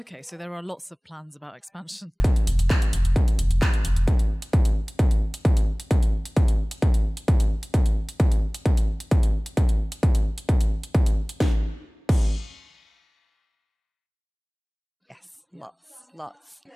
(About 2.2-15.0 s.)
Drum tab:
CC |----------------|----------------|----------------|----------------|
HH |xxoxxxoxxxoxxxox|xx-xxx-xxx-xxx-x|xx-xxx-xxx-xxx-x|xx-xxx-xxx-xxx-x|
CP |----x-------x---|----------------|----------------|----------------|
SD |----------------|----------------|----------------|----------------|
BD |o---o---o---o---|o---o---o---o---|o---o---o---o---|o---o---o---o---|

CC |----------------|------x---------|----------------|
HH |xx-xxx-xxx-xxx-x|----------------|----------------|
CP |----------------|----------------|----------------|
SD |----------------|o---------------|----------------|
BD |o---o---o---o---|o-----o---------|----------------|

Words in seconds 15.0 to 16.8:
Yes, lots, lots.